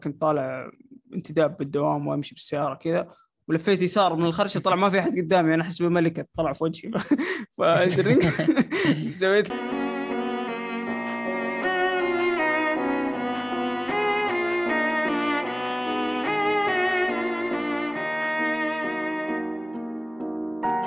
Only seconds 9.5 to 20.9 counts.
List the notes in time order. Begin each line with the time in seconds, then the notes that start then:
Already playing: F#2 F#3 A#3 B3
9.71 F#3 A#3 C#4
10.09 F#3 A#3 B3
10.48 F#3 A#3
10.86 A#1 A#3
11.25 F#3 C#4
11.62 F#3 C#4 F#4
12.00 B1 F4
12.39 B3 D#4
12.76 F#3 B3 C#4 D#4
13.14 G#1 B3
13.51 B3 F4
13.89 F3 B3 F4 G#4
14.27 A#1
14.31 F4
14.65 A#3 D4 D#4
15.05 F3 A#3 D4
15.43 B1 B3
15.85 G#3 D#4
16.25 D#3 G#3 D#4 G#4
16.66 A#1 F#4
17.08 A#3 D4 F4
17.51 F3 A#3 D4
17.95 D#2 D#4
18.39 A#3 D#4
18.84 F#3 A#3 D#4
19.28 F#3 A#3 D#4
19.74 A#3 D#4
20.19 F#3 A#3 D#4
20.63 D#2 A#4 F#5 A#5
20.67 F#3